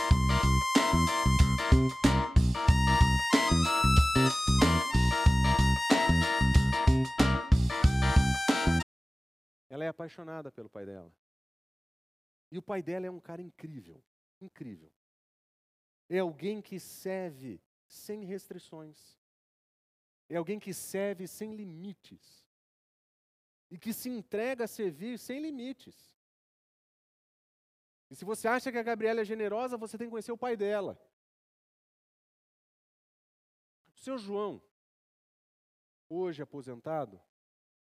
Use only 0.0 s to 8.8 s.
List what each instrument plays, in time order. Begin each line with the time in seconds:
Already playing: harmonica C6
0.11 fingered electric bass C2, harmonica C6, muted clean electric guitar stroke, kick, closed hi-hat
0.29 clean electric guitar E4 A#4 D5
0.43 fingered electric bass C2, closed hi-hat
0.61 muted clean electric guitar stroke
0.75 clean electric guitar E4 A#4 E5, snare, clap, closed hi-hat
0.93 fingered electric bass E2, muted clean electric guitar stroke
1.07 clean electric guitar E4 A#4 D5, closed hi-hat
1.26 fingered electric bass C2
1.39 fingered electric bass C2, muted clean electric guitar stroke, kick, closed hi-hat
1.58 clean electric guitar E4 A#4 D5, closed hi-hat
1.72 fingered electric bass C3, kick, closed hi-hat
1.89 muted clean electric guitar stroke, closed hi-hat
2.04 fingered electric bass C2, clean electric guitar E4 A#4 D5, snare, clap, closed hi-hat
2.36 fingered electric bass B1, muted clean electric guitar stroke, kick, open hi-hat
2.55 clean electric guitar E4 A#4 D5
2.68 fingered electric bass C2, harmonica A#5, muted clean electric guitar stroke, kick, closed hi-hat
2.87 clean electric guitar E4 A#4 D5
3.01 fingered electric bass C2, kick, closed hi-hat
3.19 muted clean electric guitar stroke
3.32 clean electric guitar E4 A#4 E5, harmonica C6, snare, clap, closed hi-hat
3.49 fingered electric bass E2, harmonica D#6, muted clean electric guitar stroke
3.64 clean electric guitar E4 A#4 D5, harmonica E6, closed hi-hat
3.84 fingered electric bass C2, muted clean electric guitar stroke
3.96 muted clean electric guitar stroke, muted fingered electric bass stroke, kick, closed hi-hat
4.15 fingered electric bass C3, clean electric guitar E4 A#4 D5, closed hi-hat
4.28 harmonica D#6, muted clean electric guitar stroke, closed hi-hat
4.47 fingered electric bass C2, muted clean electric guitar stroke, closed hi-hat
4.61 fingered electric bass E2, clean electric guitar E4 A#4 D5, harmonica C6, snare, clap, closed hi-hat
4.92 fingered electric bass B1, harmonica A#5, muted clean electric guitar stroke, open hi-hat
5.11 clean electric guitar E4 A#4 D5
5.26 fingered electric bass C2, muted clean electric guitar stroke, kick, closed hi-hat
5.44 clean electric guitar E4 A#4 D5
5.59 fingered electric bass C2, muted clean electric guitar stroke, closed hi-hat
5.76 muted clean electric guitar stroke
5.90 clean electric guitar E4 A#4 E5, snare, clap, closed hi-hat
6.08 fingered electric bass E2, muted clean electric guitar stroke
6.21 clean electric guitar E4 A#4 D5, closed hi-hat
6.41 fingered electric bass C2, muted clean electric guitar stroke
6.54 fingered electric bass C2, muted clean electric guitar stroke, kick, closed hi-hat
6.73 clean electric guitar E4 A#4 D5, closed hi-hat
6.87 fingered electric bass C3, muted clean electric guitar stroke, kick, closed hi-hat
7.05 muted clean electric guitar stroke, closed hi-hat
7.18 fingered electric bass C2, clean electric guitar E4 A#4 D5, snare, clap, closed hi-hat
7.52 fingered electric bass B1, muted clean electric guitar stroke, kick, open hi-hat
7.70 clean electric guitar E4 A#4 D5
7.83 fingered electric bass C2, harmonica G5, muted clean electric guitar stroke, kick, closed hi-hat
8.02 clean electric guitar E4 A#4 D5
8.16 fingered electric bass C2, kick, closed hi-hat
8.34 muted clean electric guitar stroke
8.48 clean electric guitar E4 A#4 E5, snare, clap, closed hi-hat
8.67 fingered electric bass E2, muted clean electric guitar stroke
8.80 harmonica A#5